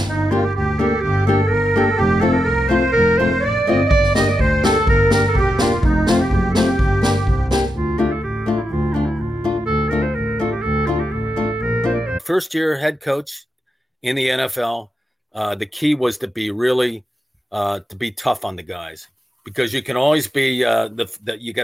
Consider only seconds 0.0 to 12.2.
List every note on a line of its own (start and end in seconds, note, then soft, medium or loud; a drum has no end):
0.07 0.36 G1 medium
0.07 0.32 D#4 medium
0.07 0.30 D#4 medium
0.31 0.43 A#3 medium
0.31 0.43 D4 soft
0.31 0.42 F4 medium
0.31 0.44 F4 medium
0.31 0.44 G4 medium
0.42 0.53 G4 medium
0.42 0.54 G4 medium
0.55 0.71 D2 medium
0.55 1.01 G4 medium
0.55 0.80 G4 medium
0.79 0.91 A#3 medium
0.79 0.91 D4 medium
0.79 0.92 G4 medium
0.79 1.02 A4 medium
1.00 1.32 G1 loud
1.00 1.26 G4 loud
1.00 1.25 G4 medium
1.27 1.39 A#3 medium
1.27 1.40 D4 medium
1.27 1.40 G4 medium
1.27 1.49 A4 medium
1.27 1.52 A4 medium
1.47 1.66 G1 medium
1.47 2.00 A#4 medium
1.47 1.76 A#4 medium
1.75 1.87 A#3 medium
1.75 1.88 D4 medium
1.75 1.88 G4 medium
1.75 2.00 A4 medium
1.97 2.28 F1 loud
1.97 2.23 G4 medium
1.97 2.22 G4 medium
2.21 2.34 A3 medium
2.21 2.35 C4 medium
2.21 2.35 F4 medium
2.21 2.34 A4 medium
2.21 2.47 A4 medium
2.32 2.43 A#4 medium
2.44 2.61 C2 medium
2.44 2.70 A#4 medium
2.44 2.68 A#4 medium
2.68 2.82 A3 medium
2.68 2.83 C4 medium
2.68 2.83 F4 medium
2.68 2.94 C5 medium
2.68 2.92 C5 medium
2.92 3.24 F1 loud
2.92 3.20 A#4 loud
2.92 3.16 A#4 medium
3.18 3.31 A3 medium
3.18 3.31 C4 medium
3.18 3.32 F4 medium
3.18 3.40 C5 medium
3.18 3.44 C5 medium
3.40 3.65 A1 medium
3.40 3.86 D5 medium
3.40 3.68 D5 medium
3.67 3.89 G1 medium
3.67 3.79 A3 medium
3.67 3.80 C4 medium
3.67 3.80 F4 medium
3.67 3.83 D#5 medium
3.85 3.91 D#5 medium
3.89 4.20 G1 loud
3.89 4.12 D5 loud
3.89 4.16 D5 medium
3.89 kick medium
4.03 snare soft
4.15 4.28 A#3 medium
4.15 4.28 D4 medium
4.15 4.28 G4 medium
4.15 4.40 D#5 medium
4.15 4.29 D#5 medium
4.15 snare medium
4.28 4.42 D5 medium
4.39 4.54 D2 medium
4.39 4.62 C5 medium
4.39 4.66 C5 medium
4.39 kick medium
4.63 4.75 A#3 medium
4.63 4.76 D4 medium
4.63 4.76 G4 medium
4.63 4.86 A4 medium
4.63 4.87 A4 loud
4.63 snare medium
4.87 5.16 G1 loud
4.87 5.09 A#4 medium
4.87 5.11 A#4 loud
4.87 kick medium
5.10 5.23 A#3 medium
5.10 5.23 D4 medium
5.10 5.23 G4 medium
5.10 5.35 A#4 medium
5.10 5.29 A#4 medium
5.10 snare medium
5.28 5.37 A4 medium
5.34 5.50 E1 medium
5.34 5.59 G4 medium
5.34 kick medium
5.39 5.63 G4 medium
5.58 5.72 A#3 medium
5.58 5.72 D4 medium
5.58 5.83 F4 medium
5.58 5.72 G4 medium
5.58 snare medium
5.62 5.78 F4 medium
5.80 6.12 F1 medium
5.80 6.08 D#4 medium
5.80 5.86 F4 medium
5.80 kick medium
5.85 6.11 D#4 loud
6.07 6.19 A3 medium
6.07 6.20 C4 medium
6.07 6.18 F4 medium
6.07 6.20 F4 medium
6.07 6.23 F4 medium
6.07 snare medium
6.18 6.52 G4 medium
6.18 6.49 G4 medium
6.31 6.46 F#1 medium
6.31 kick medium
6.50 6.58 A4 medium
6.55 6.67 A3 medium
6.55 6.68 C4 medium
6.55 6.68 F4 medium
6.55 7.47 G4 medium
6.55 7.52 G4 medium
6.55 snare medium
6.79 7.08 G1 medium
6.79 kick medium
7.02 7.14 A#3 medium
7.02 7.15 D4 medium
7.02 7.15 G4 medium
7.02 snare medium
7.27 7.41 C2 medium
7.27 kick medium
7.51 7.63 A#3 medium
7.51 7.63 D4 medium
7.51 7.64 G4 medium
7.51 snare medium
7.74 8.03 D2 medium
7.74 8.00 F4 medium
7.98 8.11 A3 medium
7.98 8.11 D4 medium
7.98 8.11 F4 medium
7.98 8.13 G4 medium
8.12 8.23 A4 medium
8.23 8.52 A1 medium
8.23 8.51 G4 medium
8.46 8.59 A3 medium
8.46 8.59 D4 soft
8.46 8.60 F4 medium
8.46 8.59 F4 medium
8.58 8.61 E4 medium
8.58 8.65 F4 medium
8.63 8.72 E4 medium
8.70 9.00 D2 medium
8.70 8.94 F4 medium
8.93 9.07 A3 medium
8.93 9.07 D4 medium
8.93 9.07 D4 soft
8.93 9.08 F4 medium
9.05 9.22 E4 medium
9.18 9.48 A1 medium
9.18 9.65 F4 medium
9.44 9.56 A3 medium
9.44 9.56 D4 soft
9.44 9.56 F4 medium
9.66 9.96 D2 medium
9.66 9.91 A4 loud
9.89 10.03 A3 soft
9.89 10.04 D4 soft
9.89 10.04 F4 medium
9.89 10.04 A#4 medium
10.03 10.16 C5 medium
10.15 10.44 A1 medium
10.15 10.41 A#4 medium
10.39 10.52 A3 medium
10.39 10.52 D4 medium
10.39 10.53 F4 medium
10.39 10.51 A4 medium
10.52 10.63 G4 medium
10.62 10.93 D2 medium
10.62 10.88 A4 loud
10.86 11.00 A3 medium
10.86 11.00 D4 medium
10.86 11.01 F4 medium
11.00 11.14 G4 medium
11.12 11.41 A1 medium
11.12 11.63 A4 medium
11.36 11.48 A3 medium
11.36 11.49 D4 medium
11.36 11.49 F4 medium
11.60 11.89 A#1 loud
11.60 11.87 A#4 medium
11.84 11.96 A#3 medium
11.84 11.96 D4 soft
11.84 11.97 F4 medium
11.84 11.94 C5 medium
11.94 12.08 D5 medium
12.06 12.19 F2 medium
12.06 12.19 C5 medium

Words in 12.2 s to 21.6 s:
first year head coach in the NFL, uh, the key was to be really uh, to be tough on the guys because you can always be uh, the that you got